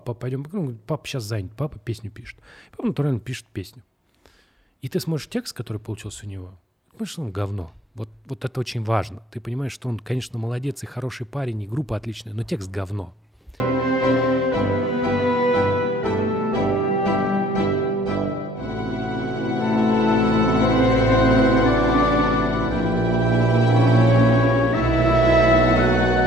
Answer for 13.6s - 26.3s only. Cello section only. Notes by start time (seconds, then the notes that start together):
Already playing: C4
14.55 B3
16.06 A3
16.56 G3
19.61 A3
20.62 C4
21.66 D4
23.73 C#4
24.75 E4
25.78 F#4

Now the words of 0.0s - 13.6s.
пап, пойдем, поговорим». Он говорит, папа сейчас занят, папа песню пишет. И папа натурально пишет песню. И ты смотришь текст, который получился у него, понимаешь, он говно. Вот, вот это очень важно. Ты понимаешь, что он, конечно, молодец и хороший парень, и группа отличная, но текст говно.